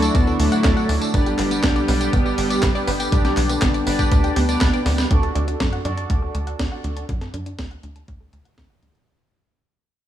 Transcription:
Already playing: analog synth bass D2, analog synth pad D3 F#3 A3 E4, soft synth lead D4, analog polysynth D4 F#4 A4 D5
0.02 synth arpeggio sound A5, closed hi-hat, tambourine
0.15 analog synth bass D2, soft synth lead B3, synth arpeggio sound D4, kick, closed hi-hat, tambourine
0.27 synth arpeggio sound A4, tambourine
0.39 analog synth bass D2, soft synth lead A3, synth arpeggio sound A5, open hi-hat
0.52 analog polysynth D4 F#4 A4 D5, synth arpeggio sound F#5, closed hi-hat, tambourine
0.64 analog synth bass D2, synth arpeggio sound D4, kick, snare, clap, closed hi-hat, tambourine
0.77 synth arpeggio sound F#5, tambourine
0.89 analog synth bass D2, synth arpeggio sound D4, open hi-hat
1.02 synth arpeggio sound A5, closed hi-hat, tambourine
1.14 analog synth bass G1, analog synth pad G3 B3 G4, synth arpeggio sound B3, soft synth lead D4, analog polysynth D4 G4 B4 D5, kick, closed hi-hat, tambourine
1.26 synth arpeggio sound G4, closed hi-hat, tambourine
1.39 analog synth bass G1, synth arpeggio sound B3, clap, open hi-hat
1.51 synth arpeggio sound B3, closed hi-hat, tambourine
1.63 analog synth bass B1, synth arpeggio sound B3, kick, snare, clap, closed hi-hat, tambourine
1.76 synth arpeggio sound D5, closed hi-hat, tambourine
1.88 analog synth bass B1, synth arpeggio sound B3, analog polysynth D4 G4 B4 D5, open hi-hat
2.01 synth arpeggio sound G5, closed hi-hat, tambourine
2.13 analog synth bass G1, synth arpeggio sound B3, soft synth lead B3, kick, closed hi-hat, tambourine
2.25 synth arpeggio sound G4, tambourine
2.38 analog synth bass G1, synth arpeggio sound G5, open hi-hat
2.50 synth arpeggio sound D5, closed hi-hat, tambourine
2.63 analog synth bass G1, synth arpeggio sound B3, kick, snare, clap, closed hi-hat, tambourine
2.75 synth arpeggio sound D5, tambourine
2.87 analog synth bass G1, synth arpeggio sound B3, soft synth lead D4, open hi-hat
3.00 synth arpeggio sound G5, closed hi-hat, tambourine
3.12 analog synth bass B1, synth arpeggio sound B3, analog polysynth D4 G4 B4 D5, kick, closed hi-hat, tambourine
3.25 synth arpeggio sound G4, snare, closed hi-hat, tambourine
3.37 analog synth bass B1, synth arpeggio sound B3, clap, open hi-hat
3.49 synth arpeggio sound B3, closed hi-hat, tambourine
3.62 analog synth bass G1, synth arpeggio sound B3, kick, snare, clap, closed hi-hat, tambourine
3.74 synth arpeggio sound D5, closed hi-hat, tambourine
3.87 analog synth bass G1, synth arpeggio sound B3, analog polysynth D4 G4 B4 D5, open hi-hat
3.99 synth arpeggio sound G5, kick, closed hi-hat, tambourine
4.12 analog synth bass D2, synth arpeggio sound B3, kick, closed hi-hat, tambourine
4.24 synth arpeggio sound G4, closed hi-hat, tambourine
4.36 analog synth bass D2, soft synth lead B3, synth arpeggio sound G5, open hi-hat
4.49 analog polysynth D4 G4 B4 D5, synth arpeggio sound D5, closed hi-hat, tambourine
4.61 analog synth bass D2, synth arpeggio sound B3, kick, snare, clap, closed hi-hat, tambourine
4.73 synth arpeggio sound D5, closed hi-hat, tambourine
4.86 analog synth bass D2, synth arpeggio sound B3, snare, open hi-hat
4.98 synth arpeggio sound G5, snare, closed hi-hat, tambourine
5.11 analog synth bass D2, synth arpeggio sound D4, analog polysynth D4 F#4 A4 D5, kick, closed hi-hat
5.23 synth arpeggio sound A4, closed hi-hat
5.35 analog synth bass D2, synth arpeggio sound D4, closed hi-hat
5.48 synth arpeggio sound D4, closed hi-hat
5.60 analog synth bass F#2, synth arpeggio sound D4, kick, snare, closed hi-hat
5.73 synth arpeggio sound F#5, closed hi-hat
5.85 analog synth bass F#2, synth arpeggio sound D4, analog polysynth D4 F#4 A4 D5, closed hi-hat
5.97 synth arpeggio sound A5, closed hi-hat
6.10 analog synth bass D2, synth arpeggio sound D4, kick, closed hi-hat
6.22 synth arpeggio sound A4
6.35 analog synth bass D2, synth arpeggio sound A5, closed hi-hat
6.47 synth arpeggio sound F#5, closed hi-hat
6.59 analog synth bass D2, synth arpeggio sound D4, kick, snare, closed hi-hat
6.72 synth arpeggio sound F#5
6.84 analog synth bass D2, synth arpeggio sound D4, closed hi-hat
6.97 synth arpeggio sound A5, closed hi-hat
7.09 analog synth bass F#2, synth arpeggio sound D4, kick, closed hi-hat
7.21 synth arpeggio sound A4, snare, closed hi-hat
7.34 analog synth bass F#2, synth arpeggio sound D4, closed hi-hat
7.46 synth arpeggio sound D4, closed hi-hat
7.59 analog synth bass D2, synth arpeggio sound D4, kick, snare, closed hi-hat
7.71 synth arpeggio sound F#5, closed hi-hat
7.83 analog synth bass D2, synth arpeggio sound D4, closed hi-hat
7.96 synth arpeggio sound A5, closed hi-hat
8.08 analog synth bass D2, synth arpeggio sound D4, kick, closed hi-hat
8.21 synth arpeggio sound A4
8.33 analog synth bass D2, synth arpeggio sound A5, closed hi-hat
8.45 synth arpeggio sound F#5, closed hi-hat
8.58 analog synth bass D2, synth arpeggio sound D4, kick, snare, closed hi-hat
8.70 synth arpeggio sound F#5
8.82 analog synth bass D2, synth arpeggio sound D4, closed hi-hat
8.95 synth arpeggio sound A5, closed hi-hat

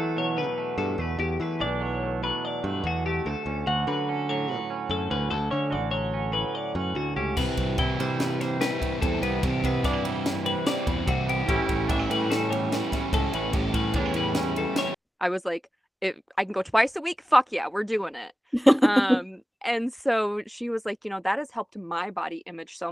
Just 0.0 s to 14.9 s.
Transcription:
Already playing: clean electric guitar E2 E3 F#3 A3 D4 A4, picked electric bass E3
0.16 clean electric guitar B2 F#3 C#5
0.38 clean electric guitar B4
0.58 clean electric guitar A3
0.77 clean electric guitar E2 A4, picked electric bass G2
0.98 picked electric bass E2, clean electric guitar A3 B4
1.18 clean electric guitar E2 G4, picked electric bass E2
1.40 picked electric bass E3, clean electric guitar A3 B4
1.60 picked electric bass B1, clean electric guitar E3 D4 D5
1.80 clean electric guitar F#3 C#5
2.02 clean electric guitar A3
2.22 clean electric guitar B2 F#3 B4
2.45 clean electric guitar D5
2.63 picked electric bass G2, clean electric guitar A3 B4
2.84 picked electric bass E2, clean electric guitar E2 F#4
3.06 clean electric guitar A3 G4
3.26 picked electric bass D2, clean electric guitar D2 A4
3.46 picked electric bass D2, clean electric guitar C#4
3.67 picked electric bass D2, clean electric guitar D3 F#4 F#5
3.87 picked electric bass D3, clean electric guitar F#3 B4
4.09 clean electric guitar C#4 A4
4.29 clean electric guitar A2 F#3 C#5
4.49 clean electric guitar B4
4.70 clean electric guitar C#4
4.89 clean electric guitar D2 A4, picked electric bass F#2
5.10 picked electric bass D2, clean electric guitar C#4 B4
5.29 clean electric guitar D2 A4, picked electric bass D2
5.51 picked electric bass D3, clean electric guitar C#4 C#5
5.70 picked electric bass A1, clean electric guitar D3 F#4 D5
5.91 clean electric guitar F#3 C#5
6.14 clean electric guitar C#4
6.33 clean electric guitar A2 F#3 B4
6.55 clean electric guitar D5
6.75 picked electric bass F#2, clean electric guitar C#4 B4
6.95 picked electric bass D2, clean electric guitar D2 F#4
7.16 picked electric bass C#2, clean electric guitar C#4 G4
7.37 picked electric bass C2, overdriven electric guitar C3 E3 G3 C4 E4, clean electric guitar C3 B4, kick, crash
7.57 picked electric bass C2, overdriven electric guitar G3 C4 E4, kick, ride
7.77 picked electric bass C2, overdriven electric guitar C3 E3 G3 C4 E4, clean electric guitar E3 E4 G5, kick, ride
7.98 picked electric bass C3, overdriven electric guitar G3 C4 E4, clean electric guitar G3 C5, ride
8.20 clean electric guitar B4, snare, ride
8.40 clean electric guitar C3 G3 C5, snare, ride
8.60 overdriven electric guitar E3 G3 C4 E4, clean electric guitar B4, snare, ride
8.80 overdriven electric guitar G3 C4 E4, kick, ride
9.00 picked electric bass E2, overdriven electric guitar C3 E3 G3 C4 E4, clean electric guitar C3 A4, kick, ride
9.21 picked electric bass C2, overdriven electric guitar G3 C4 E4, clean electric guitar B3 B4, ride
9.41 picked electric bass C2, overdriven electric guitar C3 E3 G3 C4 E4, clean electric guitar C3 G4, kick, ride
9.62 picked electric bass C3, overdriven electric guitar G3 C4 E4, clean electric guitar B3 B4, kick, ride
9.82 picked electric bass G2, overdriven electric guitar C3 E3 G3 C4 E4, clean electric guitar E3 D4 D5, kick, snare, ride
9.93 clean electric guitar E4
10.03 clean electric guitar G3 C5, overdriven electric guitar G3 C4 E4, ride
10.26 snare, ride
10.44 clean electric guitar C3 G3 B4, ride
10.66 overdriven electric guitar E3 G3 C4 E4, clean electric guitar D5, snare, ride
10.86 picked electric bass E2, overdriven electric guitar G3 C4 E4, clean electric guitar B4, kick, ride
11.06 picked electric bass C2, clean electric guitar C3 F#4, overdriven electric guitar C3 E3 G3 C4 E4, kick, ride
11.26 overdriven electric guitar G3 C4 E4, clean electric guitar B3 G4, ride
11.46 picked electric bass A1, clean electric guitar A2 E3 G3 C#4 E4 G4, overdriven electric guitar A2 E3 G3, kick, ride
11.50 overdriven electric guitar C#4 E4
11.69 picked electric bass A1, overdriven electric guitar G3 C#4 E4, clean electric guitar C#4, kick, ride
11.88 picked electric bass A1, overdriven electric guitar A2 E3 G3 C#4 E4, clean electric guitar E3 D4 E5, kick, ride
11.99 clean electric guitar E4
12.09 picked electric bass A2, clean electric guitar G3 B4, overdriven electric guitar G3 C#4 E4, ride
12.30 clean electric guitar C#4 A4, snare, ride
12.51 clean electric guitar E2 G3 C#5, ride
12.72 overdriven electric guitar E3 G3 C#4 E4, clean electric guitar B4, snare, ride
12.92 overdriven electric guitar G3 C#4 E4, clean electric guitar C#4, kick, snare, ride
13.12 picked electric bass C#2, overdriven electric guitar A2 E3 G3 C#4 E4, clean electric guitar A2 A4, kick, ride
13.32 picked electric bass A1, overdriven electric guitar G3 C#4 E4, clean electric guitar C#4 B4, ride
13.52 picked electric bass A1, overdriven electric guitar A2 E3 G3 C#4 E4, clean electric guitar A2 G4, kick, ride
13.73 picked electric bass A2, overdriven electric guitar G3 C#4 E4, clean electric guitar C#4 B4, kick, ride
13.93 picked electric bass E2, overdriven electric guitar A2 E3 G3 C#4 E4, clean electric guitar E3 D4 C#5, kick, ride
14.06 clean electric guitar E4
14.14 overdriven electric guitar G3 C#4 E4, clean electric guitar B4, ride
14.19 clean electric guitar G3
14.35 clean electric guitar C#4, snare, ride
14.56 clean electric guitar E2 G3 A4, ride
14.76 overdriven electric guitar E3 G3 C#4 E4, clean electric guitar C#5, snare, ride

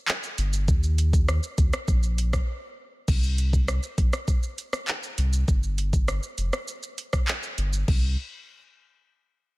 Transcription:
0.08 clap, shaker
0.23 shaker
0.38 sub bass G1, closed hi-hat, shaker
0.53 shaker
0.68 sub bass D#2, kick, shaker
0.83 shaker
0.98 closed hi-hat, shaker
1.13 kick, shaker
1.28 cross-stick, shaker
1.43 shaker
1.58 sub bass D2, kick, closed hi-hat, shaker
1.73 cross-stick, shaker
1.88 sub bass A#1, kick, shaker
2.03 shaker
2.18 closed hi-hat, shaker
2.33 kick, cross-stick, shaker
3.08 sub bass C2, kick, crash, shaker
3.23 shaker
3.38 closed hi-hat, shaker
3.53 kick, shaker
3.68 cross-stick, shaker
3.83 shaker
3.98 sub bass A#1, kick, closed hi-hat, shaker
4.13 cross-stick, shaker
4.28 kick, shaker
4.43 shaker
4.58 closed hi-hat, shaker
4.73 cross-stick, shaker
4.88 clap, shaker
5.03 shaker
5.18 sub bass C2, closed hi-hat, shaker
5.33 shaker
5.48 sub bass G1, kick, shaker
5.63 shaker
5.78 closed hi-hat, shaker
5.93 kick, shaker
6.08 cross-stick, shaker
6.23 shaker
6.38 sub bass F1, closed hi-hat, shaker
6.53 cross-stick, shaker
6.68 shaker
6.83 shaker
6.98 closed hi-hat, shaker
7.13 kick, cross-stick, shaker
7.28 clap, shaker
7.43 shaker
7.58 sub bass G1, closed hi-hat, shaker
7.73 shaker
7.88 sub bass C2, kick, crash

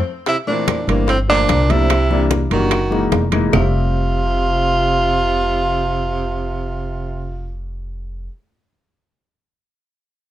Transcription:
0.26 baritone saxophone C3, tenor saxophone E4, high bongo, high conga, high timbale
0.47 baritone saxophone A#2, grand piano E3 A3 C4 D4, tenor saxophone D4, high conga
0.68 high bongo, high conga, high timbale, claves
0.87 upright bass G1, baritone saxophone G2, grand piano E3 A3 C4 D4, tenor saxophone A#3, high conga, high timbale
1.08 baritone saxophone A2, tenor saxophone C4, high bongo, high conga, high timbale
1.28 baritone saxophone A#2, grand piano F3 A3 A#3 D4, tenor saxophone D4, high conga
1.49 upright bass C2, high bongo, low bongo, high conga, high timbale, claves
1.68 baritone saxophone C3, grand piano F3 A3 A#3 D4, tenor saxophone E4, high conga, high timbale
1.90 high bongo, high conga, high timbale, claves
2.10 grand piano E3 G3 A#3 D4, high bongo, high conga
2.31 high bongo, high conga, high timbale
2.50 upright bass F#1, baritone saxophone D#3, grand piano E3 G3 A#3 D4, tenor saxophone F#4, high bongo, high conga, high timbale
2.71 high bongo, high conga, high timbale, claves
2.90 grand piano E3 G#3 A#3 D#4, high bongo, high conga
3.12 upright bass F1, high bongo, low bongo, high conga, high timbale, low timbale
3.32 grand piano E3 G#3 A#3 D#4, high conga, high timbale, claves
3.50 upright bass F1, baritone saxophone C3, grand piano G3 A3 C4, low bongo, low conga, low timbale, claves
3.54 tenor saxophone F4, grand piano E5

